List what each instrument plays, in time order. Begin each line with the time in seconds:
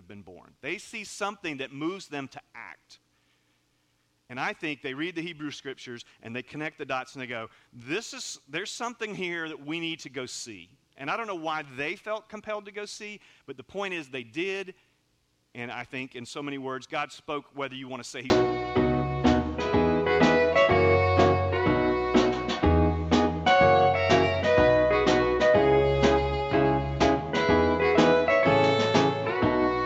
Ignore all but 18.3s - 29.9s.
Already playing: upright bass B1, hollow-body jazz guitar D#4 F#4, electric slide guitar F#4 B4, fiddle F#4
18.75 upright bass C#2, hollow-body jazz guitar B2 F#3 B3 D#4 F#4, brush sweep, kick
19.24 upright bass D#2, hollow-body jazz guitar B2 F#3 B3 D#4 F#4, snare, hi-hat pedal
19.58 fiddle E4, electric slide guitar G#4 B4, snare
19.73 upright bass E2, hollow-body jazz guitar E3 B3 D#4 G#4, brush sweep, kick
20.06 fiddle F#4, electric slide guitar G#4 B4
20.20 hollow-body jazz guitar E3 B3 D#4 G#4, fiddle B4, electric slide guitar B4 E5, snare, hi-hat pedal
20.54 fiddle C#5, electric slide guitar C#5 E5, snare
20.69 upright bass F#2, hollow-body jazz guitar C#3 E3 A#3 C#4 F#4, fiddle F#4, electric slide guitar A#4 C#5, brush sweep, kick
21.17 hollow-body jazz guitar C#3 E3 A#3 C#4 F#4, snare, hi-hat pedal
21.52 fiddle F#4, electric slide guitar F#4 B4
21.66 upright bass B1, hollow-body jazz guitar B2 F#3 A3 D#4 F#4, brush sweep, kick
22.14 hollow-body jazz guitar B2 F#3 A3 D#4 F#4, snare, hi-hat pedal
22.32 snare
22.48 snare
22.63 upright bass E2, hollow-body jazz guitar E3 B3 D#4 G#4, brush sweep, kick
23.11 hollow-body jazz guitar E3 B3 D#4 G#4, snare, hi-hat pedal
23.46 fiddle C#5, electric slide guitar C#5 F#5, snare
23.60 upright bass F#2, hollow-body jazz guitar C#3 E3 A#3 C#4 F#4, brush sweep, kick
23.94 fiddle A#4, electric slide guitar C#5 E5
24.09 hollow-body jazz guitar C#3 E3 A#3 C#4 F#4, snare, hi-hat pedal
24.43 electric slide guitar B4 D#5, fiddle B4, snare
24.57 upright bass B1, hollow-body jazz guitar B2 F#3 B3 D#4 F#4, brush sweep, kick
24.91 fiddle F#4, electric slide guitar G#4 B4
25.06 hollow-body jazz guitar B2 F#3 B3 D#4 F#4, electric slide guitar F#4 B4, fiddle F#4, snare, hi-hat pedal
25.39 electric slide guitar B4 D#5, fiddle B4, snare
25.54 upright bass C#2, hollow-body jazz guitar C#3 G#3 C#4 E4 G#4, electric slide guitar G#4 C#5, fiddle G#4, brush sweep, kick
26.02 hollow-body jazz guitar C#3 G#3 C#4 E4 G#4, snare, hi-hat pedal
26.51 upright bass C#2, hollow-body jazz guitar C#3 G#3 C#4 E4 G#4, brush sweep, kick
27.00 upright bass D#2, hollow-body jazz guitar C#3 G#3 C#4 E4 G#4, snare, hi-hat pedal
27.33 fiddle E4, electric slide guitar G#4 B4, snare
27.49 upright bass E2, hollow-body jazz guitar E3 B3 D#4 G#4, brush sweep, kick
27.80 fiddle F#4, electric slide guitar G#4 B4
27.95 hollow-body jazz guitar E3 B3 D#4 G#4, fiddle B4, electric slide guitar B4 E5, snare, hi-hat pedal
28.28 fiddle C#5, electric slide guitar C#5 E5
28.43 upright bass A1, hollow-body jazz guitar C#3 E3 A3 C#4 G#4, fiddle A4, electric slide guitar A4 C#5, brush sweep, kick
28.62 snare
28.79 snare
28.94 hollow-body jazz guitar C#3 E3 A3 C#4 G#4, snare, hi-hat pedal
29.25 fiddle F#4, electric slide guitar B4
29.29 electric slide guitar F#4
29.42 upright bass B1, hollow-body jazz guitar B2 F#3 A3 D#4 F#4, brush sweep, kick